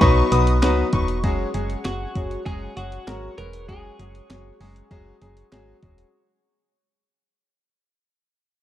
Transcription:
Already playing: B4 D#5 F#5 D#6
0.01 B1 F#3 B3 D#4 F#4 B4 C#6, kick, closed hi-hat
0.32 B1 F#3 B3 D#4 F#4 B4 D#6, closed hi-hat
0.47 closed hi-hat
0.62 C#2 F#3 B3 D#4 F#4 B4, snare, clap, closed hi-hat
0.93 E1 F#3 B3 D#4 F#4 B4 C#6, kick, closed hi-hat
1.08 closed hi-hat
1.24 F#1 F#3 G#3 C#4 F#4 G#4 C#5 F#5 C#6, kick, closed hi-hat
1.54 F#1 F#3 G#3 C#4 F#4 G#4, closed hi-hat
1.70 closed hi-hat
1.85 F#1 F#3 G#3 C#4 F#4 G#4, snare, clap, closed hi-hat
2.15 F#1 F#3 G#3 C#4 F#4 G#4, kick, closed hi-hat
2.31 closed hi-hat
2.46 F#1 F#3 G#3 C#4 F#4 G#4, kick, closed hi-hat
2.77 F#1 F#3 G#3 C#4 F#4 G#4, closed hi-hat
2.92 closed hi-hat
3.07 G#1 F#3 G#3 C#4 F#4 A#4, snare, clap, closed hi-hat
3.38 E1 F#3 G#3 C#4 F#4 A#4 B4, closed hi-hat
3.53 closed hi-hat
3.69 F#1 F#3 G#3 C#4 F#4 G#4, kick, closed hi-hat
3.99 F#1 F#3 G#3 C#4 F#4 G#4, closed hi-hat
4.15 closed hi-hat
4.30 F#1 F#3 G#3 C#4 F#4 G#4, snare, clap, closed hi-hat
4.60 F#1 F#3 G#3 C#4 F#4 G#4, open hi-hat
4.76 closed hi-hat
4.91 F#1 F#3 G#3 C#4 F#4 G#4, kick, closed hi-hat
5.22 F#1 F#3 G#3 C#4 F#4 G#4, closed hi-hat
5.37 closed hi-hat
5.52 G#1 F#3 G#3 C#4 F#4 G#4, snare, clap, closed hi-hat
5.83 E1 F#3 G#3 C#4 F#4 G#4, kick, closed hi-hat
5.98 closed hi-hat

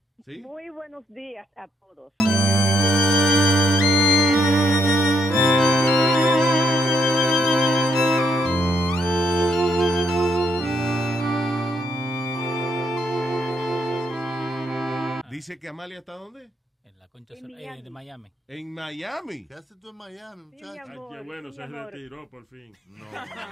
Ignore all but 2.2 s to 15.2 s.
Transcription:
2.27 G2 G6
2.78 D4 A#4
3.32 G2
3.80 D4 A#4 C7
4.33 G2 A#6
4.83 D4 A#4
5.32 C3 E4 C5 A6
5.61 G6
5.84 E4 C5 F6
6.14 A6
6.38 C3 G6
6.89 E4 C5
7.41 C3
7.91 E4 C5 E6
8.19 D6
8.45 F2 C6
8.98 F4 A4 G6
9.51 F2 F6
9.80 G6
10.05 F4 A4 E6
10.36 F6
10.61 A#2 D4 G4 E6
11.18 D4 G4 D6
11.77 C3 D6
12.35 F4 A4
12.95 C3 C6
13.54 F4 A4
14.12 C3 E4 G4
14.68 E4 G4

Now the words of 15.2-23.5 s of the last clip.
Dice que Amalia está dónde? En la concha En Sol- eh, Miami. de Miami. En Miami. ¿Qué haces tú en Miami, Sí, mi muchacho? Ay, amor, qué bueno, sí, se retiró por fin. No.